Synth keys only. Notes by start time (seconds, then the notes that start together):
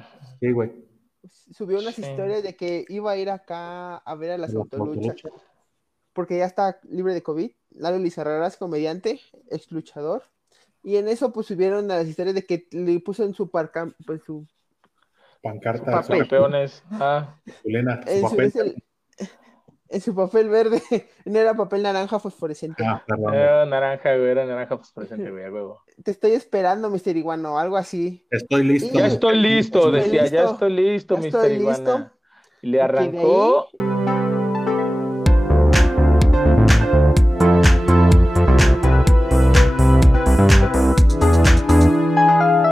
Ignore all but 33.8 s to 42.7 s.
Already playing: C4 G4 A4
34.07 C4 G4 A4
34.55 A5
34.66 C4 G4 A4
34.78 E5
35.26 D4 F4 C5
35.73 D4 F4 C5
36.33 D4 F4 C5
36.81 D4 F4 C5
37.40 E4 F4 A4
37.88 E4 F4 A4
38.47 E4 F4 A4
38.83 C4 E4 B4
39.54 C4 E4 B4
40.14 C4 E4 B4
40.62 C4 E4 B4
41.21 D4 E4 G#4
41.69 D4 E4 G#4
42.16 B5
42.28 D4 E4 G#4
42.40 G#5
42.64 E5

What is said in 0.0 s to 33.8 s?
Sí, güey. Subió unas historias de que iba a ir acá a ver a las autoluchas. Porque ya está libre de COVID. Lale Lizarrarás, comediante, ex luchador. Y en eso, pues subieron las historias de que le puso en su, parcam, pues, su pancarta. Campeones. Ah. en, su papel. verde, no era papel naranja fosforescente. Ah, era naranja, güey, era naranja fosforescente, güey, huevo. Te estoy esperando, Mister Iguano, algo así. Estoy listo. Ya estoy listo, decía, ya estoy listo, Mister Iguano. Y le arrancó.